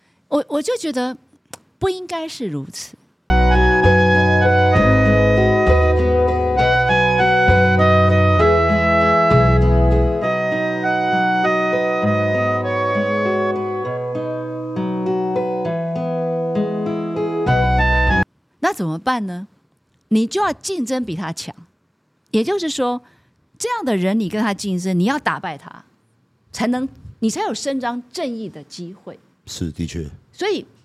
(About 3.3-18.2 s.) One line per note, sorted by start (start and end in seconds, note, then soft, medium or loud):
3.30 3.65 B1 medium
3.30 4.71 B2 medium
3.30 3.52 F#3 medium
3.30 5.05 F#3 medium
3.30 3.53 B3 medium
3.30 3.53 D#4 medium
3.30 4.14 D#4 medium
3.30 3.55 F#4 soft
3.30 3.54 B4 medium
3.30 3.85 B4 medium
3.30 3.54 F#5 medium
3.51 3.83 F#3 medium
3.51 3.84 B3 medium
3.51 3.84 D#4 medium
3.51 3.80 G#5 medium
3.55 4.79 F#4 medium
3.55 3.84 B4 medium
3.82 4.77 F#2 medium
3.82 3.99 B2 medium
3.82 3.99 D#3 medium
3.82 3.99 F#3 medium
3.82 3.99 B3 medium
3.82 3.98 D#4 medium
3.82 3.98 B4 medium
3.82 4.45 B4 medium
3.82 4.46 G#5 loud
3.99 4.13 F#3 soft
3.99 4.14 B3 soft
3.99 4.14 D#4 soft
3.99 4.15 B4 soft
4.14 4.45 F#3 medium
4.14 4.45 B3 medium
4.14 5.98 D#4 medium
4.14 4.45 D#4 medium
4.14 4.46 B4 medium
4.41 4.76 B4 medium
4.41 4.74 F#5 medium
4.46 4.75 F#3 medium
4.46 4.75 B3 medium
4.46 4.75 D#4 medium
4.46 4.75 B4 medium
4.72 5.48 G#1 medium
4.72 4.90 G#2 medium
4.72 6.58 G#2 medium
4.72 4.91 D#3 medium
4.72 4.91 F#3 medium
4.72 4.91 B3 medium
4.72 4.90 D#4 medium
4.72 5.69 B4 medium
4.72 4.89 B4 medium
4.72 5.91 D#5 medium
4.91 5.04 F#3 soft
4.91 5.04 B3 soft
4.91 5.05 D#4 medium
4.91 5.06 B4 medium
5.05 5.35 F#3 medium
5.05 6.54 G#3 medium
5.05 5.35 B3 medium
5.05 5.36 D#4 medium
5.05 5.36 B4 medium
5.36 5.65 F#3 medium
5.36 5.66 B3 medium
5.36 5.67 D#4 medium
5.36 6.54 F#4 medium
5.36 5.66 B4 medium
5.66 6.57 D#2 medium
5.66 5.82 G#2 medium
5.66 5.82 D#3 medium
5.66 5.82 F#3 medium
5.66 5.82 B3 medium
5.66 5.81 D#4 medium
5.66 5.80 B4 medium
5.66 6.28 B4 medium
5.82 5.95 F#3 soft
5.82 5.96 B3 medium
5.82 5.96 D#4 medium
5.82 5.97 B4 medium
5.96 6.26 F#3 medium
5.96 6.27 B3 medium
5.96 7.79 B3 medium
5.96 6.27 D#4 medium
5.96 6.28 B4 medium
6.27 6.57 F#3 medium
6.27 6.58 B3 medium
6.27 6.58 D#4 medium
6.27 6.58 B4 medium
6.57 7.29 B1 loud
6.57 8.36 B2 medium
6.57 6.73 B2 medium
6.57 6.73 D#3 medium
6.57 6.74 F#3 medium
6.57 6.74 B3 medium
6.57 6.73 D#4 medium
6.57 7.49 B4 medium
6.57 6.72 B4 medium
6.57 6.88 F#5 loud
6.73 6.87 F#3 soft
6.73 6.88 B3 medium
6.73 6.88 D#4 soft
6.73 6.88 B4 medium
6.88 7.18 F#3 medium
6.88 8.40 F#3 medium
6.88 7.19 B3 medium
6.88 7.19 D#4 medium
6.88 7.19 B4 medium
6.88 7.20 G#5 loud
7.19 7.49 F#3 medium
7.19 7.49 B3 medium
7.19 7.50 D#4 medium
7.19 8.37 F#4 medium
7.19 7.50 B4 medium
7.19 7.75 F#5 medium
7.48 8.38 F#2 medium
7.48 7.64 B2 medium
7.48 7.64 D#3 medium
7.48 7.65 F#3 medium
7.48 7.64 B3 medium
7.48 7.64 D#4 medium
7.48 8.09 B4 medium
7.48 7.63 B4 medium
7.65 7.78 F#3 soft
7.65 7.79 B3 soft
7.65 7.79 D#4 soft
7.65 7.79 B4 medium
7.79 8.07 F#3 medium
7.79 8.09 B3 medium
7.79 8.36 D#4 medium
7.79 8.09 D#4 medium
7.79 8.09 B4 medium
7.79 8.09 D#5 medium
8.08 8.39 F#3 medium
8.08 8.39 B3 medium
8.08 8.40 D#4 medium
8.08 8.39 B4 medium
8.08 8.40 B4 medium
8.08 8.41 D#5 medium
8.38 9.11 E2 loud
8.38 10.17 E3 medium
8.38 8.55 E3 medium
8.38 8.55 G#3 medium
8.38 8.55 B3 medium
8.38 8.55 E4 medium
8.38 9.29 G#4 medium
8.38 8.55 G#4 medium
8.38 9.57 E5 medium
8.56 8.69 B3 soft
8.56 8.70 E4 soft
8.56 8.70 G#4 medium
8.69 10.17 G#3 medium
8.69 8.99 G#3 medium
8.69 9.00 B3 medium
8.69 9.00 E4 medium
8.69 9.01 G#4 medium
9.00 9.29 G#3 medium
9.00 9.30 B3 medium
9.00 9.30 E4 medium
9.00 10.18 E4 medium
9.00 9.30 G#4 medium
9.30 10.03 B1 medium
9.30 9.45 E3 medium
9.30 9.45 G#3 medium
9.30 9.46 B3 medium
9.30 9.44 E4 medium
9.30 9.90 G#4 medium
9.30 9.44 G#4 loud
9.46 9.60 B3 soft
9.46 9.61 E4 medium
9.46 9.61 G#4 medium
9.61 9.89 G#3 medium
9.61 9.90 B3 medium
9.61 10.23 B3 soft
9.61 9.91 E4 medium
9.61 9.91 G#4 medium
9.91 10.21 G#3 medium
9.91 10.21 B3 medium
9.91 10.22 E4 medium
9.91 10.22 G#4 medium
10.21 11.99 B2 soft
10.21 11.12 F#3 soft
10.21 10.51 D#4 soft
10.21 11.43 F#4 soft
10.21 11.72 B4 soft
10.21 10.84 D#5 medium
10.51 12.34 D#4 soft
10.84 11.45 F#5 medium
11.12 12.94 F#3 soft
11.44 12.05 F#4 soft
11.44 12.04 D#5 medium
11.73 13.55 B4 soft
12.02 13.84 G#2 soft
12.02 12.61 D#5 medium
12.34 14.14 B3 soft
12.64 13.51 C#5 medium
12.95 13.82 G#3 soft
13.25 13.82 F#4 soft
13.56 15.35 B4 soft
13.85 15.63 B2 medium
14.15 15.63 D#4 soft
14.76 15.67 F#3 soft
15.06 15.63 F#4 soft
15.36 17.16 B4 soft
15.65 17.43 E3 medium
15.96 17.78 B3 soft
16.55 17.43 G#3 medium
16.86 17.44 E4 soft
17.16 17.47 G#4 soft
17.46 18.08 B1 medium
17.46 17.62 B2 medium
17.46 18.23 B2 medium
17.46 17.63 D#3 medium
17.46 17.62 F#3 medium
17.46 17.62 B3 medium
17.46 17.61 D#4 medium
17.46 17.61 B4 medium
17.46 17.79 F#5 medium
17.62 17.92 F#3 soft
17.62 17.92 B3 soft
17.62 17.91 D#4 soft
17.62 17.91 B4 soft
17.78 18.23 D#4 soft
17.78 18.09 A5 medium
17.92 18.06 F#3 soft
17.92 18.06 B3 soft
17.92 18.06 D#4 soft
17.92 18.07 B4 soft
18.07 18.23 F#2 medium
18.07 18.23 F#3 soft
18.07 18.23 F#3 medium
18.07 18.23 B3 medium
18.07 18.23 D#4 medium
18.07 18.23 B4 medium
18.07 18.23 G#5 medium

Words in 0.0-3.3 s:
我我就觉得不应该是如此，